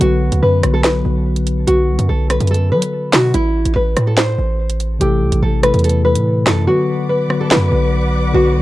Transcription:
0.00 0.31 B1 loud
0.00 0.59 D3 medium
0.00 0.60 F#3 medium
0.00 0.60 B3 medium
0.00 0.40 F#4 loud
0.00 0.61 F#4 medium
0.00 0.61 B4 loud
0.00 closed hi-hat medium
0.32 0.42 D2 loud
0.32 closed hi-hat medium
0.42 0.62 F#2 loud
0.42 0.72 B4 medium
0.61 1.03 B1 loud
0.61 1.02 D3 medium
0.61 1.02 F#3 medium
0.61 1.03 B3 medium
0.61 1.03 F#4 medium
0.61 1.04 B4 medium
0.61 cross-stick medium
0.61 closed hi-hat medium
0.74 0.83 A4 medium
0.84 1.63 B4 medium
0.84 snare loud
0.84 clap medium
0.84 closed hi-hat medium
1.03 1.65 B1 loud
1.03 1.63 D3 medium
1.03 1.64 F#3 medium
1.03 1.64 B3 medium
1.03 1.65 F#4 medium
1.03 1.65 B4 medium
1.36 closed hi-hat medium
1.47 closed hi-hat medium
1.67 1.90 B1 loud
1.67 2.07 F#4 loud
1.67 closed hi-hat medium
1.89 1.98 C2 loud
1.99 2.09 F#2 loud
1.99 closed hi-hat medium
2.09 2.39 B1 loud
2.09 2.27 A4 medium
2.30 2.48 B4 medium
2.30 cross-stick medium
2.30 closed hi-hat medium
2.40 2.73 F#2 loud
2.40 closed hi-hat medium
2.47 2.68 A4 medium
2.47 closed hi-hat medium
2.54 closed hi-hat medium
2.72 2.82 F#3 loud
2.72 3.11 B4 medium
2.82 closed hi-hat medium
3.13 3.33 B2 loud
3.13 3.31 F#4 medium
3.13 snare loud
3.13 clap medium
3.13 open hi-hat medium
3.34 3.64 A1 loud
3.34 3.73 E4 loud
3.34 closed hi-hat medium
3.65 3.75 A1 loud
3.65 closed hi-hat medium
3.76 3.96 A1 loud
3.76 4.05 B4 medium
3.97 4.37 A2 loud
3.97 cross-stick medium
3.97 closed hi-hat medium
4.07 4.16 A4 medium
4.17 4.97 C5 medium
4.17 snare loud
4.17 clap medium
4.17 closed hi-hat medium
4.38 4.98 A1 loud
4.70 closed hi-hat medium
4.80 closed hi-hat medium
4.99 5.23 A1 loud
4.99 5.59 C3 medium
4.99 5.60 E3 medium
4.99 5.60 A3 medium
4.99 5.61 E4 medium
4.99 5.40 G4 medium
4.99 5.61 A4 loud
4.99 closed hi-hat medium
5.22 5.32 C2 loud
5.32 5.42 A1 loud
5.32 closed hi-hat medium
5.42 5.72 A1 loud
5.42 5.60 A4 medium
5.62 6.02 C3 medium
5.62 6.03 E3 medium
5.62 6.03 A3 medium
5.62 6.03 E4 medium
5.62 6.04 A4 medium
5.62 5.81 B4 medium
5.62 cross-stick medium
5.62 closed hi-hat medium
5.74 6.17 E2 loud
5.74 closed hi-hat soft
5.79 closed hi-hat soft
5.84 6.02 A4 medium
5.84 closed hi-hat medium
5.89 closed hi-hat medium
6.03 6.44 C3 medium
6.03 6.44 E3 medium
6.03 6.45 A3 medium
6.03 6.45 E4 medium
6.03 6.46 A4 medium
6.03 6.44 B4 medium
6.15 6.45 A2 loud
6.15 closed hi-hat medium
6.45 6.68 F#2 loud
6.45 6.66 C3 medium
6.45 6.66 E3 medium
6.45 6.67 A3 medium
6.45 6.64 A4 medium
6.45 6.67 A4 medium
6.45 cross-stick medium
6.45 snare loud
6.45 clap medium
6.45 closed hi-hat medium
6.66 7.26 D3 medium
6.66 7.27 F#3 medium
6.66 7.27 B3 medium
6.66 7.07 F#4 loud
6.66 7.27 F#4 medium
6.66 8.61 B4 medium
6.66 7.28 B4 loud
6.66 8.61 D5 medium
6.66 8.61 F#5 medium
6.66 8.61 D6 medium
7.09 7.39 B4 medium
7.28 7.69 D3 medium
7.28 7.69 F#3 medium
7.28 7.70 B3 medium
7.28 7.70 F#4 medium
7.28 7.70 B4 medium
7.28 cross-stick medium
7.41 7.49 A4 medium
7.51 8.30 B4 medium
7.51 snare loud
7.51 clap medium
7.56 7.71 F#2 loud
7.70 8.32 B1 loud
7.70 8.30 D3 medium
7.70 8.31 F#3 medium
7.70 8.31 B3 medium
7.70 8.32 F#4 medium
7.70 8.32 B4 medium
8.32 8.57 B1 loud
8.32 8.61 D3 loud
8.32 8.61 F#3 medium
8.32 8.61 B3 medium
8.32 8.61 F#4 loud
8.32 8.61 F#4 medium
8.32 8.61 B4 loud
8.55 8.61 C2 loud

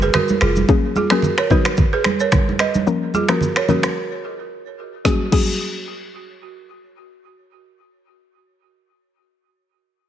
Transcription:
0.00 0.61 F#3 medium
0.00 0.61 B3 medium
0.00 0.61 D#4 medium
0.00 0.61 G#4 loud
0.00 0.11 G#4 medium
0.00 0.11 B4 medium
0.00 shaker medium
0.14 0.25 F#4 medium
0.14 0.25 A#4 medium
0.14 finger snap medium
0.14 cross-stick medium
0.14 high conga medium
0.14 low conga medium
0.14 shaker medium
0.28 high conga medium
0.28 shaker medium
0.41 0.64 F1 loud
0.41 0.52 F4 medium
0.41 0.52 G#4 medium
0.41 finger snap medium
0.41 cross-stick loud
0.41 shaker medium
0.56 high conga medium
0.56 shaker medium
0.69 1.07 F#3 loud
0.69 1.07 A#3 medium
0.69 1.08 C#4 medium
0.69 1.08 G#4 loud
0.69 kick loud
0.69 shaker medium
0.96 1.07 F4 medium
0.96 1.07 G#4 medium
0.96 high conga medium
0.96 shaker medium
1.10 1.31 F#3 medium
1.10 1.31 A#3 medium
1.10 1.31 C#4 medium
1.10 1.20 F#4 medium
1.10 1.31 G#4 medium
1.10 1.20 A#4 medium
1.10 finger snap medium
1.10 cross-stick medium
1.10 shaker medium
1.22 low conga medium
1.22 shaker medium
1.38 1.48 A#4 medium
1.38 1.47 C#5 medium
1.38 finger snap medium
1.38 cross-stick medium
1.50 1.72 F#3 medium
1.50 1.72 B3 medium
1.50 1.72 D#4 medium
1.50 1.62 F#4 medium
1.50 1.61 B4 medium
1.50 1.72 B4 medium
1.50 kick medium
1.50 high conga soft
1.50 low conga medium
1.50 shaker medium
1.65 finger snap medium
1.65 cross-stick medium
1.65 shaker medium
1.77 kick medium
1.77 low conga medium
1.77 shaker medium
1.93 2.02 G#4 medium
1.93 2.01 B4 medium
2.04 finger snap medium
2.04 cross-stick medium
2.04 high conga medium
2.04 shaker medium
2.20 2.29 A#4 medium
2.20 2.29 C#5 medium
2.20 shaker medium
2.32 finger snap medium
2.32 kick loud
2.32 cross-stick medium
2.32 high conga medium
2.32 low conga medium
2.32 shaker medium
2.49 high conga medium
2.59 2.71 B4 medium
2.59 2.70 D#5 medium
2.59 finger snap medium
2.59 cross-stick medium
2.59 shaker medium
2.74 high conga medium
2.74 shaker medium
2.87 3.26 F3 medium
2.87 3.26 A#3 medium
2.87 3.26 C#4 medium
2.87 3.26 A#4 loud
2.87 shaker medium
3.14 3.25 F4 soft
3.14 3.25 G#4 medium
3.14 high conga medium
3.14 shaker medium
3.29 3.49 F3 medium
3.29 3.49 A#3 medium
3.29 3.49 C#4 medium
3.29 3.38 F#4 medium
3.29 3.38 A#4 medium
3.29 3.49 A#4 medium
3.29 finger snap medium
3.29 cross-stick medium
3.29 shaker medium
3.41 low conga medium
3.41 shaker medium
3.56 3.66 A#4 medium
3.56 3.65 C#5 medium
3.56 finger snap medium
3.56 cross-stick medium
3.68 3.90 F3 medium
3.68 3.90 A#3 medium
3.68 3.90 C#4 medium
3.68 3.80 F#4 medium
3.68 3.90 A#4 medium
3.68 3.79 A#4 medium
3.68 high conga soft
3.68 low conga medium
3.68 shaker medium
3.83 finger snap medium
3.83 cross-stick medium
3.83 shaker medium
5.05 5.21 F#3 medium
5.05 5.21 A#3 medium
5.05 5.21 C#4 medium
5.05 5.22 F#4 medium
5.05 5.22 G#4 loud
5.05 kick medium
5.05 snare medium
5.05 high conga medium
5.32 8.35 F#3 medium
5.32 8.35 A#3 medium
5.32 8.35 C#4 medium
5.32 6.65 F#4 medium
5.32 8.36 G#4 loud
5.32 kick loud
5.32 crash medium
5.32 high conga medium

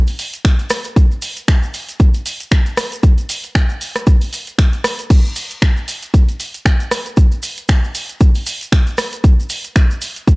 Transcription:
0.07 open hi-hat medium
0.07 maracas soft
0.19 open hi-hat loud
0.19 maracas medium
0.33 closed hi-hat medium
0.33 maracas soft
0.45 finger snap loud
0.45 kick loud
0.45 maracas soft
0.59 closed hi-hat medium
0.59 maracas soft
0.70 cross-stick medium
0.70 open hi-hat loud
0.70 maracas loud
0.84 closed hi-hat medium
0.84 maracas soft
0.96 kick loud
0.96 maracas medium
1.11 maracas soft
1.22 open hi-hat loud
1.22 maracas medium
1.36 closed hi-hat medium
1.36 maracas soft
1.48 finger snap loud
1.48 kick loud
1.48 maracas soft
1.63 maracas soft
1.74 open hi-hat loud
1.74 maracas medium
1.89 closed hi-hat medium
1.89 maracas soft
2.00 kick loud
2.00 maracas medium
2.14 closed hi-hat medium
2.14 maracas soft
2.26 open hi-hat loud
2.26 maracas medium
2.40 closed hi-hat medium
2.40 maracas soft
2.51 finger snap loud
2.51 kick loud
2.51 maracas medium
2.66 closed hi-hat medium
2.66 maracas soft
2.77 cross-stick medium
2.77 open hi-hat loud
2.77 maracas medium
2.92 closed hi-hat medium
2.92 maracas soft
3.03 kick loud
3.03 maracas medium
3.18 closed hi-hat soft
3.18 maracas soft
3.29 open hi-hat loud
3.29 maracas loud
3.44 closed hi-hat medium
3.44 maracas soft
3.55 finger snap loud
3.55 kick loud
3.55 maracas medium
3.69 maracas soft
3.81 open hi-hat loud
3.81 maracas medium
3.96 cross-stick medium
3.96 closed hi-hat medium
3.96 maracas soft
4.07 kick loud
4.07 maracas medium
4.21 open hi-hat medium
4.21 maracas soft
4.33 open hi-hat loud
4.33 maracas loud
4.47 closed hi-hat medium
4.47 maracas soft
4.59 finger snap loud
4.59 kick loud
4.59 maracas medium
4.73 closed hi-hat medium
4.73 maracas soft
4.84 cross-stick medium
4.84 open hi-hat loud
4.84 maracas medium
4.99 closed hi-hat medium
4.99 maracas soft
5.10 kick loud
5.10 crash medium
5.10 maracas medium
5.25 maracas soft
5.36 open hi-hat loud
5.36 maracas loud
5.51 closed hi-hat medium
5.51 maracas soft
5.62 finger snap loud
5.62 kick loud
5.62 maracas medium
5.77 maracas soft
5.88 open hi-hat loud
5.88 maracas loud
6.02 closed hi-hat medium
6.02 maracas soft
6.14 kick loud
6.14 maracas medium
6.28 closed hi-hat medium
6.28 maracas soft
6.40 open hi-hat loud
6.40 maracas medium
6.54 closed hi-hat medium
6.54 maracas soft
6.65 finger snap loud
6.65 kick loud
6.65 maracas soft
6.80 closed hi-hat medium
6.80 maracas soft
6.91 cross-stick medium
6.91 open hi-hat loud
6.91 maracas medium
7.06 closed hi-hat medium
7.06 maracas soft
7.17 kick loud
7.17 maracas medium
7.32 maracas soft
7.42 open hi-hat loud
7.42 maracas medium
7.57 closed hi-hat medium
7.57 maracas soft
7.68 finger snap loud
7.68 kick loud
7.68 maracas medium
7.84 maracas soft
7.95 open hi-hat loud
7.95 maracas medium
8.09 closed hi-hat medium
8.09 maracas soft
8.20 kick loud
8.20 maracas medium
8.35 open hi-hat medium
8.35 maracas soft
8.46 open hi-hat loud
8.46 maracas loud
8.61 closed hi-hat medium
8.61 maracas soft
8.72 finger snap loud
8.72 kick loud
8.72 maracas medium
8.87 closed hi-hat medium
8.87 maracas soft
8.98 cross-stick medium
8.98 open hi-hat loud
8.98 maracas loud
9.13 closed hi-hat medium
9.13 maracas soft
9.24 kick loud
9.24 maracas medium
9.40 maracas soft
9.50 open hi-hat loud
9.50 maracas medium
9.64 closed hi-hat medium
9.64 maracas soft
9.76 finger snap loud
9.76 kick loud
9.76 maracas medium
9.91 maracas soft
10.01 open hi-hat loud
10.01 maracas medium
10.16 closed hi-hat medium
10.16 maracas soft
10.27 kick loud
10.27 maracas medium

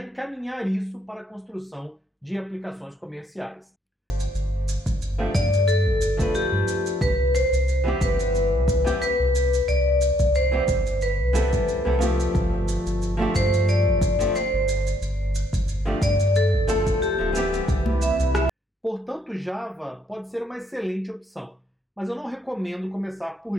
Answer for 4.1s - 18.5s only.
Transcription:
4.10 4.28 G1 medium
4.20 shaker soft
4.35 4.78 G1 medium
4.35 shaker soft
4.68 shaker medium
4.86 5.28 G1 medium
4.86 kick medium
4.86 shaker soft
5.02 shaker soft
5.18 5.30 F3 medium
5.18 5.30 A3 medium
5.18 5.30 C4 medium
5.18 5.31 D4 medium
5.18 5.31 G4 medium
5.35 5.87 G2 medium
5.35 5.69 D5 medium
5.35 kick medium
5.35 shaker medium
5.53 shaker soft
5.68 6.31 A4 medium
5.68 shaker soft
5.86 6.28 G1 medium
6.02 shaker medium
6.17 6.98 F3 medium
6.17 6.99 A3 medium
6.17 7.00 C4 medium
6.17 7.00 D4 medium
6.17 kick medium
6.17 shaker soft
6.22 7.01 B4 medium
6.35 6.83 G4 medium
6.35 shaker soft
6.52 6.63 G2 medium
6.68 shaker medium
6.86 shaker soft
7.01 7.45 C2 loud
7.01 7.36 B4 medium
7.01 kick loud
7.01 shaker soft
7.35 8.03 C5 medium
7.35 shaker medium
7.52 7.94 C2 medium
7.52 shaker soft
7.68 shaker soft
7.84 8.81 E3 medium
7.84 8.81 G3 medium
7.84 8.82 B3 medium
7.84 8.82 C4 medium
7.88 8.83 G4 medium
8.01 8.54 G1 medium
8.01 9.00 B4 medium
8.01 kick loud
8.01 shaker medium
8.20 shaker soft
8.35 shaker soft
8.53 8.94 C2 medium
8.68 kick medium
8.68 shaker medium
8.84 9.03 E3 medium
8.84 9.03 G3 medium
8.84 9.04 B3 medium
8.84 9.04 C4 medium
8.84 9.04 G4 medium
8.84 shaker soft
9.02 9.70 B4 medium
9.02 shaker soft
9.19 9.61 C2 medium
9.35 shaker medium
9.54 shaker soft
9.68 10.12 C2 loud
9.68 10.37 D5 medium
9.68 shaker soft
10.01 shaker medium
10.19 10.61 C2 medium
10.19 kick medium
10.19 shaker soft
10.35 10.98 C5 medium
10.35 shaker soft
10.51 10.63 E3 medium
10.51 10.63 G3 medium
10.51 10.64 B3 medium
10.51 10.64 C4 medium
10.51 10.64 G4 medium
10.68 11.21 G1 medium
10.68 kick medium
10.68 shaker medium
10.87 shaker soft
11.02 11.98 B4 medium
11.02 shaker soft
11.19 11.61 C2 medium
11.33 11.81 E3 medium
11.33 11.81 G3 medium
11.33 11.82 B3 medium
11.33 11.82 C4 medium
11.33 11.82 A4 medium
11.33 shaker medium
11.53 kick medium
11.53 shaker soft
11.68 shaker soft
11.85 12.28 C2 medium
11.85 11.97 E3 medium
11.85 11.97 G3 medium
11.85 11.98 B3 medium
11.85 11.98 C4 medium
11.85 11.98 A4 medium
11.99 13.14 F3 medium
11.99 13.15 A3 medium
11.99 13.15 C4 medium
11.99 13.16 D4 medium
11.99 shaker medium
12.03 13.16 G4 medium
12.20 shaker soft
12.35 12.78 G1 loud
12.35 kick loud
12.35 shaker soft
12.68 shaker medium
12.86 13.28 G1 medium
12.86 shaker soft
13.02 shaker soft
13.17 14.14 F3 medium
13.17 14.15 A3 medium
13.17 14.15 C4 medium
13.17 14.16 D4 medium
13.22 14.16 G4 medium
13.35 13.88 G2 loud
13.35 13.66 C5 medium
13.35 kick medium
13.35 shaker medium
13.54 shaker soft
13.69 14.37 D5 loud
13.69 shaker soft
13.86 14.28 G1 medium
14.01 kick medium
14.01 shaker medium
14.19 14.37 F3 medium
14.19 14.37 A3 medium
14.19 14.38 C4 medium
14.19 14.38 D4 medium
14.19 14.38 G4 medium
14.19 shaker soft
14.35 14.83 C5 medium
14.35 shaker soft
14.53 14.95 G1 loud
14.69 shaker medium
14.87 shaker soft
15.01 15.45 G1 loud
15.01 shaker soft
15.35 shaker medium
15.53 15.95 G1 medium
15.53 kick medium
15.53 shaker soft
15.68 shaker soft
15.85 15.97 F3 medium
15.85 15.97 A3 medium
15.85 15.97 C4 medium
15.85 15.98 D4 medium
15.85 15.98 G4 medium
16.02 16.54 G2 medium
16.02 16.36 D5 loud
16.02 kick medium
16.02 shaker medium
16.20 shaker soft
16.35 17.04 A4 medium
16.35 shaker soft
16.53 16.95 G1 medium
16.67 17.15 F3 medium
16.67 17.15 A3 medium
16.67 17.15 C4 medium
16.67 17.16 D4 medium
16.67 17.16 A4 medium
16.67 shaker medium
16.87 kick medium
16.87 shaker soft
17.02 17.50 G4 medium
17.02 shaker soft
17.18 17.61 D1 medium
17.18 17.31 F3 medium
17.18 17.31 A3 medium
17.18 17.31 C4 medium
17.18 17.31 D4 medium
17.18 17.32 A4 medium
17.33 18.48 E3 medium
17.33 18.48 G3 medium
17.33 18.49 B3 medium
17.33 18.49 C4 medium
17.33 shaker medium
17.37 18.49 G4 medium
17.54 shaker soft
17.68 18.12 C2 medium
17.68 18.49 C3 medium
17.68 18.49 E4 medium
17.68 18.49 B4 medium
17.68 kick loud
17.68 shaker soft
17.86 high conga medium
18.02 18.33 E5 medium
18.02 shaker medium
18.20 18.49 C2 medium
18.20 shaker soft
18.35 18.49 E5 medium
18.35 cross-stick loud
18.35 shaker soft

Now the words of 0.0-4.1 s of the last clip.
encaminhar isso para a construção de aplicações comerciais.